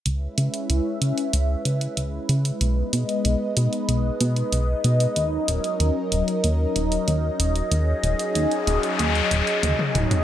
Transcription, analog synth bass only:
\new Staff \with { instrumentName = "Analog synth bass" } { \clef bass \time 4/4 \key ees \phrygian \tempo 4 = 94 des,8 des8 des,8 des8 des,8 des8 des,8 des8 | ces,8 ces8 ces,8 ces8 ces,8 ces8 ces,8 ces8 | ees,8 ees,,8 ees,8 ees,,8 ees,8 ees,,8 ees,8 ees,,8 | ees,8 ees,,8 ees,8 ees,,8 ees,8 ees,,8 ees,8 ees,,8 | }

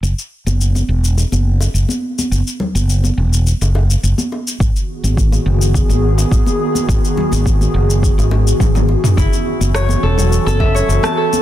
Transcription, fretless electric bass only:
\new Staff \with { instrumentName = "Fretless electric bass" } { \clef bass \time 4/4 \key e \major \tempo 4 = 105 fis,,16 r8 fis,,8 r16 e,,8 r16 fis,,8 r16 fis,,16 r8. | fis,,16 r8 fis,,8 r16 e,,8 r16 fis,,8 r16 fis,,16 r8. | gis,,16 r8 gis,,8 r16 fis,,8 r16 gis,,8 r16 gis,,16 r8. | gis,,16 r8 gis,,8 r16 fis,,8 r16 gis,,8 r16 gis,,8 r8 |
fis,,16 r8 fis,,8 r16 e,,8 r16 fis,,8 r16 fis,,16 r8. | }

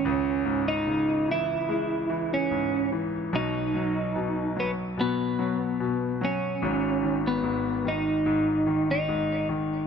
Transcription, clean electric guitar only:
\new Staff \with { instrumentName = "Clean electric guitar" } { \time 4/4 \key gis \minor \tempo 4 = 73 cis'8. dis'8. e'4~ e'16 cis'8. r8 | dis'4. b8 b4. cis'8~ | cis'8. b8. dis'4~ dis'16 dis'8. r8 | }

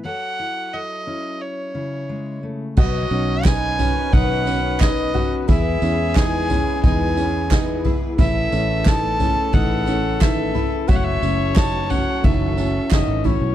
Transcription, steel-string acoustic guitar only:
\new Staff \with { instrumentName = "Steel-string acoustic guitar" } { \time 4/4 \key b \mixolydian \tempo 4 = 89 << { a'8 e'8 a'8 e'4 e'4. | r1 | r1 | r1 |
r1 | } \\ { fis4. cis'4 cis8 gis8 a8 | r1 | r1 | r1 |
r1 | } >> }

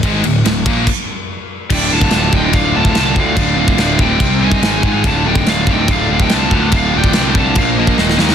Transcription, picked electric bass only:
\new Staff \with { instrumentName = "Picked electric bass" } { \clef bass \time 4/4 \key d \phrygian \tempo 4 = 144 gis,,8 d,,8 d,,8 bes,,8 r2 | d,,8 d,,8 d,,8 d,,8 d,,8 d,,8 c,8 d,8 | d,,8 d,,8 d,,4 c,4 gis,,8 gis,8 | d,,8 d,,8 d,,8 d,,8 d,,8 d,,8 c,8 d,8 |
d,,8 d,,8 c,4 bes,,4 ees,,8 ees,8 | }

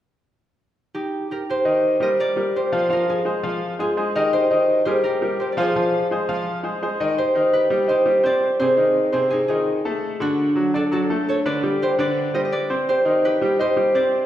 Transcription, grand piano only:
\new Staff \with { instrumentName = "Grand piano" } { \time 4/4 \key c \minor \tempo 4 = 168 r1 | r8 <ees ees' ees''>4 <g g' bes'>4 <g g' bes'>4 <f f' f''>8 | <f f' f''>4 <aes aes' c''>8 <f f' f''>4 <aes aes' c''>8 <aes aes' c''>8 <ees ees' ees''>8~ | <ees ees' ees''>8 <ees ees' ees''>4 <g g' bes'>4 <g g' bes'>4 <f f' f''>8 |
<f f' f''>4 <aes aes' c''>8 <f f' f''>4 <aes aes' c''>8 <aes aes' c''>8 <ees ees' ees''>8 | r8 <ees ees'>4 <g g'>8 <ees' ees''>8 <g g'>8 <c' c''>4 | <c c'>8 <ees ees'>4 <c c'>4 <ees ees'>4 <a a'>8~ | <a a'>8 <d d'>4 <fis fis'>8 <d' d''>8 <fis fis'>8 <a a'>4 |
<d d'>8 <g g'>4 <d d'>4 <g g'>4 <c' c''>8~ | <c' c''>8 <ees ees'>4 <g g'>8 <ees' ees''>8 <g g'>8 <c' c''>4 | }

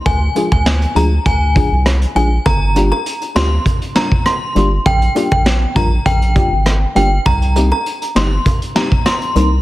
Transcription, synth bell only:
\new Staff \with { instrumentName = "Synth bell" } { \time 4/4 \key c \minor \tempo 4 = 100 aes''8 r16 aes''16 r8 bes''16 r16 aes''8. r8. aes''16 r16 | bes''8 r16 bes''16 r8 c'''16 r8. bes''16 r16 c'''8. r16 | g''8 r16 g''16 r8 bes''16 r16 g''8. r8. g''16 r16 | bes''8 r16 bes''16 r8 c'''16 r8. bes''16 r16 c'''8. r16 | }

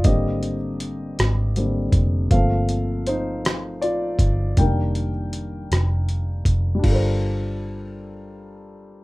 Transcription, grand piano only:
<<
  \new Staff \with { instrumentName = "Grand piano" } { \time 6/8 \key g \minor \tempo 4. = 53 <g' ees''>2~ <g' ees''>8 r8 | <a' f''>4 <ees' c''>4 <f' d''>4 | <bes' g''>2 r4 | <g d' f' a' bes' c''>2. | }
  \new Staff \with { instrumentName = "Grand piano" } { \time 6/8 \key g \minor <d g bes c'>8 r4. <d g bes c'>8 r8 | <f a bes c'>2. | <ees g bes d'>8 r2 r8 | r2. | }
>>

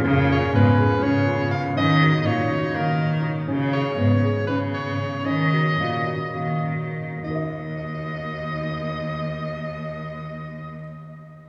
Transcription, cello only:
\new Staff \with { instrumentName = "Cello" } { \clef bass \time 7/8 \key ees \minor \tempo 4 = 114 des4 aes,8 r8 des4. | ees4 bes,8 r8 ees4. | des4 aes,8 r8 des4. | ees4 bes,8 r8 ees4. |
ees,2.~ ees,8~ | ees,2.~ ees,8 | }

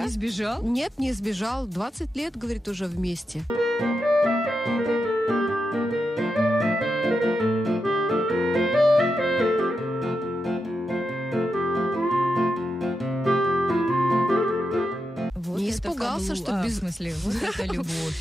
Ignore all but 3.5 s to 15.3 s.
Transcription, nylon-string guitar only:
\new Staff \with { instrumentName = "Nylon-string guitar" } { \time 11/8 \key f \major \tempo 4 = 140 << { r8 <g bes d' g'>8 r8 <g bes d' g'>8 r8 <g bes d' g'>8 <g bes d' g'>8 r8 <g bes d' g'>8 r8 <g bes d' g'>8 | r8 <f a d' f'>8 r8 <f a d' f'>8 r8 <f a d' f'>8 <f a d' f'>8 r8 <f a d' f'>8 r8 <f a d' f'>8 | r8 <f a c' f'>8 r8 <f a c' f'>8 r8 <f a c' f'>8 <f a c' f'>8 r8 <f a c' f'>8 r8 <f a c' f'>8 | r8 <f a c' f'>8 r8 <f a c' f'>8 r8 <f a c' f'>8 <f a c' f'>8 r8 <f a c' f'>8 r8 <f a c' f'>8 |
r8 <f a c' f'>8 r8 <f a c' f'>8 r8 <f a c' f'>8 <f a c' f'>8 r8 <f a c' f'>8 r8 <f a c' f'>8 | } \\ { g,4 g,4 g,4 r8 g,4 g,4 | d4 a,4 d4 r8 a,4 d4 | f,4 c4 f,4 r8 c4 f,4 | f,4 c4 f,4 r8 c4 f,4 |
c4 f,4 c4 r8 f,4 c4 | } >> }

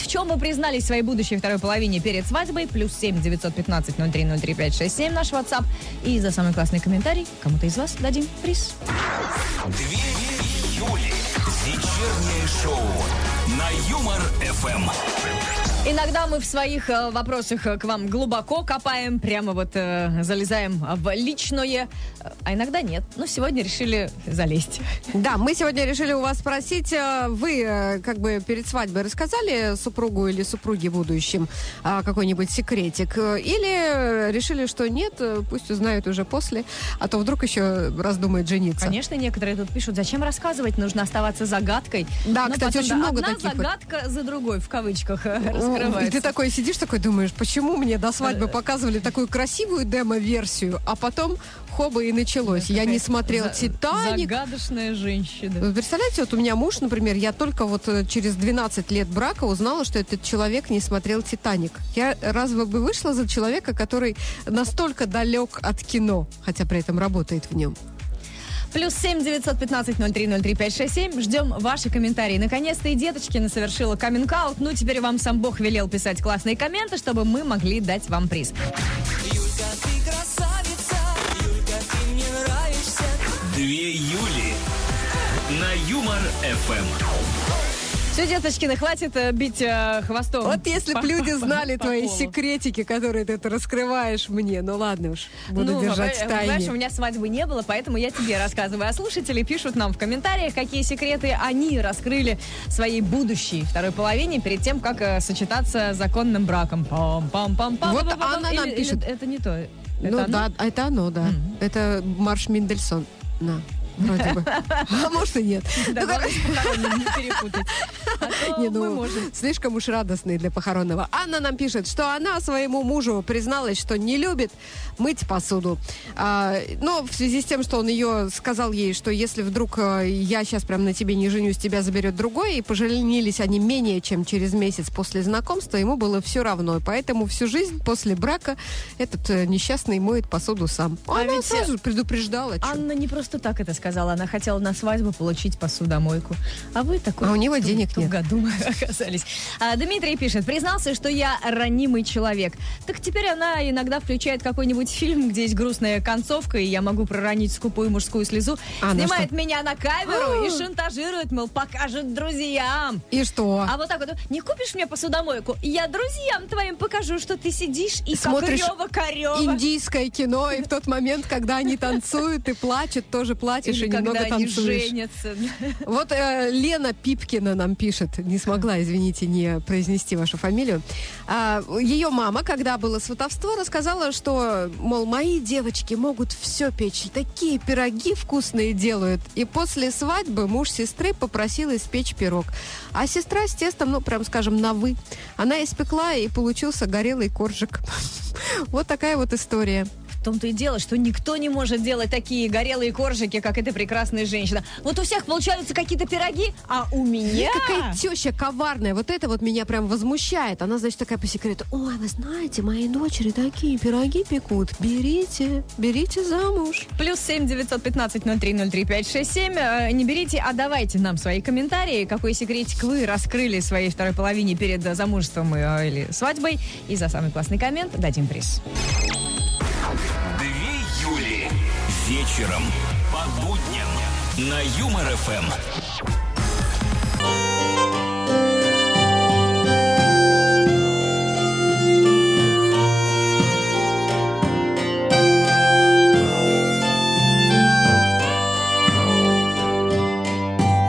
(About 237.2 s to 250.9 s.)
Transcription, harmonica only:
\new Staff \with { instrumentName = "Harmonica" } { \time 4/4 \key f \major \tempo 4 = 88 bes'8. c''16 d''2~ d''8 g''8 | g''4 f''4 f''4 d''4 | bes'2. r8 g''8 | g''4 f''4 a''4 g''4 |
d''2. r4 | }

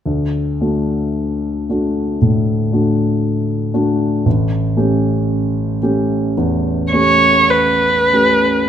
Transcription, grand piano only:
\new Staff \with { instrumentName = "Grand piano" } { \time 4/4 \key d \major \tempo 4 = 56 d,8 <a d' fis'>4 <a d' fis'>8 a,8 <a d' fis'>4 <a d' fis'>8 | a,,8 <a cis' g'>4 <a cis' g'>8 e,8 <a cis' g'>4 <a cis' g'>8 | }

